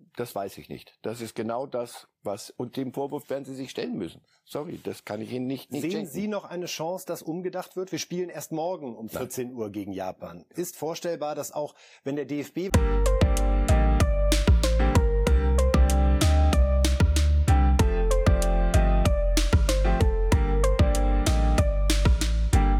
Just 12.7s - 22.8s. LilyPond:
<<
  \new Staff \with { instrumentName = "Synth pluck" } { \time 4/4 \key g \minor \tempo 4 = 95 bes'16 r16 c''16 d''16 r8 ees''16 r16 d''8. r16 c''16 r16 bes'16 r16 | bes'16 r16 c''16 d''16 r8 ees''16 r16 d''8. r4 r16 | a'16 r16 c''16 d''16 r8 ees''16 r16 d''8. r16 c''16 r16 a'16 r16 | bes'16 r16 c''16 d''16 r8 ees''16 r16 d''8. r4 r16 | }
  \new Staff \with { instrumentName = "Grand piano" } { \time 4/4 \key g \minor <d g bes g'>16 r8 <d g bes g'>8. <d g bes g'>8 r4 r16 <d g bes g'>16 r8 | <d g c' g'>16 r8 <d g c' g'>8. <d g c' g'>8 r4. <d g c' g'>16 r16 | <f a c' g'>16 r8 <f a c' g'>8. <f a c' g'>8 r4 r16 <f a c' g'>16 r8 | <d g bes g'>16 r8 <d g bes g'>8. <d g bes g'>8 r4. <d g bes g'>16 r16 | }
  \new Staff \with { instrumentName = "808-style bass" } { \clef bass \time 4/4 \key g \minor g,,8. g,,8. a,,8 g,,8. a,,8. g,,8 | c,8. c,8. d,8 c,8. d,8. c,8 | f,,8. f,,8. g,,8 f,,8. g,,8. f,,8 | g,,8. g,,8. a,,8 g,,8. a,,8. g,,8 | }
  \new DrumStaff \with { instrumentName = "Drums" } \drummode { \time 4/4 <hh bd>8 hh16 bd16 hh8 hh8 <hh bd>8 <hh sn>16 <bd ss>16 <hh sn>8 <hh bd>8 | <hh bd>8 hh16 bd16 hh8 <hh sn>8 <hh bd>8 <hh sn>16 <bd ss>16 <hh sn>8 hh8 | <hh bd>8 hh16 bd16 hh8 hh8 <hh bd>8 <hh sn>16 <bd ss>16 <hh sn>8 <hh bd>8 | <hh bd>8 hh16 bd16 hh8 <hh sn>8 <hh bd>8 <hh sn>16 <bd ss>16 <hh sn>8 hh8 | }
>>